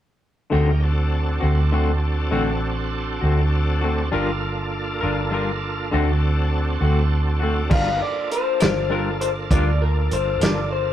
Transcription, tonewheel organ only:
0.53 C#4 D#4 G4 A#4
0.83 C4 D4 F#4 A4
4.12 A#3 D4 F4 A4
5.92 C4 D4 F#4 A4
7.70 B3 D#4 F#4 A#4
8.00 A#3 D4 F4 A4

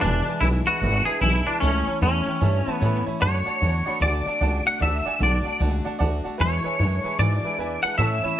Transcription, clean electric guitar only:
0.01 D4
0.41 E4
0.67 F#4
1.05 G#4
1.21 E4
1.47 D4
1.60 C#4
2.02 C#4
2.73 B3
3.22 C#5
4.02 D5
4.67 F#5
4.82 E5
5.23 D5
6.41 C#5
7.19 D5
7.83 F#5
7.98 E5

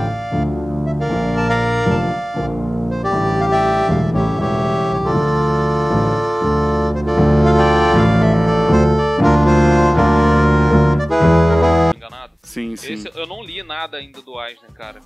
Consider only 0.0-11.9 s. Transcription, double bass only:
0.33 D2
1.10 A#1
1.86 F1
2.37 A#1
3.12 A1
3.88 E1
4.13 A1
4.38 E1
4.90 C2
5.15 D2
5.91 A1
6.42 D2
7.18 D2
7.94 A1
8.71 D2
9.21 D2
9.96 D2
10.71 D2
11.21 E2

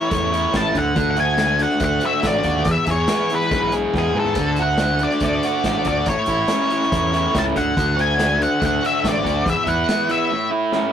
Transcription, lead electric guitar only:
Already playing: C#5
0.56 A5
0.79 F#5
1.11 F#5
1.20 G#5
1.63 F#5
1.85 F#5
2.06 E5
2.27 D5
2.71 E5
2.91 C#5
3.35 B4
3.98 G#4
4.19 A4
4.62 F#5
5.03 D5
5.25 D5
5.88 D5
6.09 C#5
7.39 A5
7.57 F#5
8.01 G#5
8.43 F#5
8.66 F#5
8.86 E5
9.09 D5
9.50 E5
9.68 F#5
10.11 E5

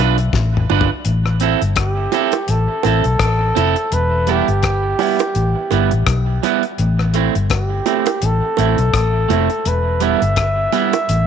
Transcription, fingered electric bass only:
0.00 B1
0.33 A1
0.70 G1
1.06 A1
1.62 G1
2.49 A1
2.85 A1
3.05 B1
3.20 A1
3.56 F1
3.92 E1
4.48 G1
5.36 A1
5.72 G1
5.92 A1
6.07 B1
6.79 A1
7.35 G1
8.23 A1
8.59 A1
8.79 B1
8.94 A1
9.30 F1
9.65 E1
10.22 G1
11.09 A1

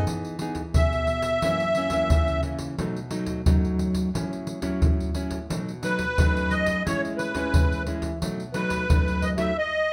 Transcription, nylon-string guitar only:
Already playing: B3 D#4 G#4
0.09 E3
0.41 B3 D#4 G#4
0.76 B2 B3 G#4
1.44 F#2 E3 A#3 C#4
1.77 E3 A#3 C#4
1.92 E3 A#3 C#4
2.12 C#3
2.44 E3 A#3 C#4
2.79 B2 F#3 A3 D#4
3.10 F#3 A3 D#4
3.46 F#2 F#3 A3 D#4
4.14 A2 F#3 C#4 E4
4.62 F#3 C#4 E4
4.82 A2
5.15 F#3 C#4 E4
5.50 B2 F#3 A3 D#4
5.83 F#3 A3 D#4
6.18 F#2 F#3 A3 D#4
6.86 A2 G#3 C#4 E4
7.35 G#3 C#4 E4
7.55 E3
7.87 G#3 C#4 E4
8.22 B2 F#3 A3 D#4
8.55 F#3 A3 D#4
8.89 F#2 F#3 A3 D#4
9.37 F#3 A3 D#4

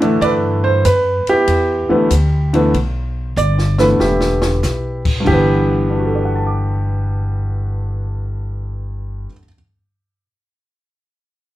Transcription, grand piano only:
0.00 D3 E3 A3 D4
0.22 B4 D5
0.64 C5
0.85 B4
1.29 B3 E4 G4
1.89 D3 E3 A3 B3
2.53 D3 E3 A3 B3
3.37 D5
3.78 D3 E3 A3 B3 B4
4.00 B3 E4 G4
5.20 G2
5.25 D3 E3 G4
5.32 B3
5.90 D4
5.97 F#4
6.06 A4
6.15 D5
6.25 F#5
6.36 A5
6.47 D6

